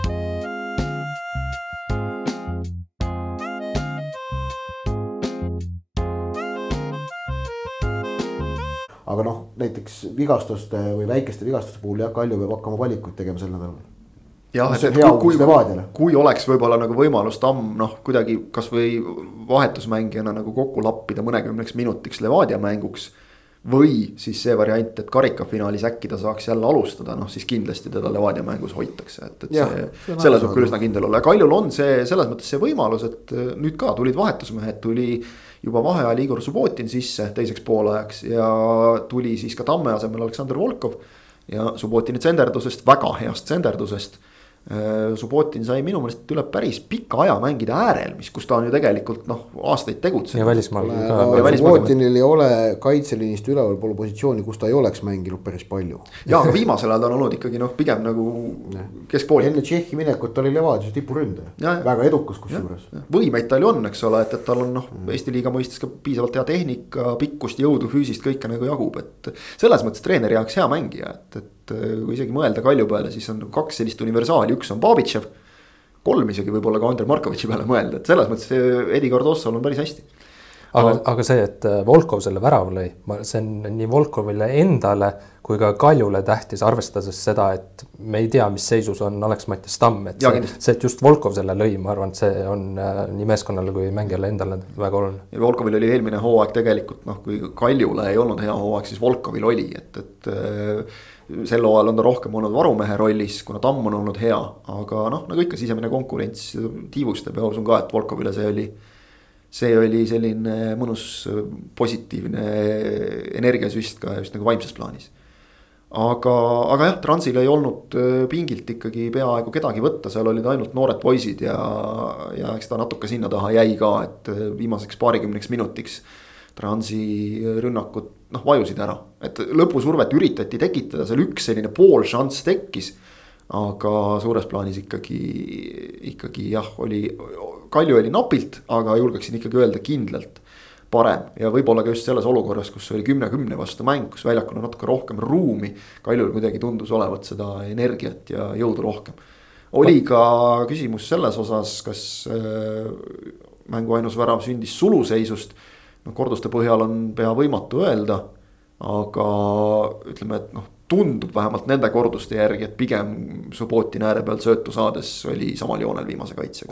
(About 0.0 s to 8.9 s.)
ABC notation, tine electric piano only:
X:1
M:4/4
L:1/8
Q:1/4=81
K:Fdor
V:1 name="Tine electric piano"
[A,CFA]3 z2 [A,CFA]2 z | [A,CFA]3 z2 [A,CFA]2 z | [A,CFA]3 z2 [A,CFA]2 z |]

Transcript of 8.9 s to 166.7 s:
aga noh, näiteks vigastuste või väikeste vigastuste puhul jah, Kalju peab hakkama valikuid tegema sel nädalal jah, et, et kui, kui, kui oleks võib-olla nagu võimalus Tamm noh, kuidagi kasvõi vahetusmängijana nagu kokku lappida mõnekümneks minutiks Levadia mänguks või siis see variant, et karikafinaalis äkki ta saaks jälle alustada, noh siis kindlasti teda Levadia mängus hoitakse, et, et ja, see, selles võib küll üsna kindel olla Kaljul on see selles mõttes see võimalus, et äh, nüüd ka tulid vahetusmehed, tuli. juba vaheajal Igor Subbotin sisse teiseks poolajaks ja tuli siis ka Tamme asemel Aleksandr Volkov. ja Subbotini tsenderdusest, väga heast tsenderdusest Subbotin sai minu meelest üle päris pika aja mängida äärel, mis, kus ta on ju tegelikult noh, aastaid tegutsenud. ja välismaal ka. Subbotinil ei ole kaitseliinist ülevalpool positsiooni, kus ta ei oleks mänginud päris palju. ja, aga viimasel ajal ta on olnud ikkagi noh, pigem nagu keskpool. enne Tšehhi minekut oli Levadios tipuründaja, väga edukas kusjuures. võimeid tal ju on, eks ole, et, et tal on noh, Eesti liiga mõistes ka piisavalt hea tehnika, pikkust, jõudu, füüsist, kõike nagu jagub, et. selles mõttes treeneri jaoks hea mängija, et, et et äh, kui isegi mõelda Kalju peale, siis on kaks sellist universaali, üks on Babitšev. kolm isegi võib-olla ka Andrei Markovitši peale mõelda, et selles mõttes Edi Cardossol on päris hästi. aga, aga see, et äh, Volkov selle värava lõi, see on nii Volkovile endale kui ka Kaljule tähtis, arvestades seda, et me ei tea, mis seisus on Alex-Mattias Tamm, et ja, see, see, et just Volkov selle lõi, ma arvan, et see on äh, nii meeskonnale kui mängijale endale väga oluline. ja Volkovil oli eelmine hooaeg tegelikult noh, kui Kaljule ei olnud hea hooaeg, siis Volkovil oli, et, et sel hooajal on ta rohkem olnud varumehe rollis, kuna tamm on olnud hea, aga noh, nagu ikka sisemine konkurents tiivustab ja usun ka, et Volkovile see oli. see oli selline mõnus positiivne energiasüst ka just nagu vaimses plaanis aga, aga jah, Transil ei olnud äh, pingilt ikkagi peaaegu kedagi võtta, seal olid ainult noored poisid ja, ja eks ta natuke sinna taha jäi ka, et äh, viimaseks paarikümneks minutiks. Transi rünnakud noh vajusid ära, et lõpusurvet üritati tekitada, seal üks selline poolšanss tekkis. aga suures plaanis ikkagi, ikkagi jah, oli, Kalju oli napilt, aga julgeksin ikkagi öelda kindlalt parem ja võib-olla ka just selles olukorras, kus oli kümne-kümne vastu mäng, kus väljakul on natuke rohkem ruumi. Kaljul kuidagi tundus olevat seda energiat ja jõudu rohkem. oli ka küsimus selles osas, kas äh, mängu ainus värav sündis suluseisust. noh, korduste põhjal on pea võimatu öelda, aga ütleme, et noh tundub vähemalt nende korduste järgi, et pigem Subbotin ääre pealt söötu saades oli samal joonel viimase kaitsega.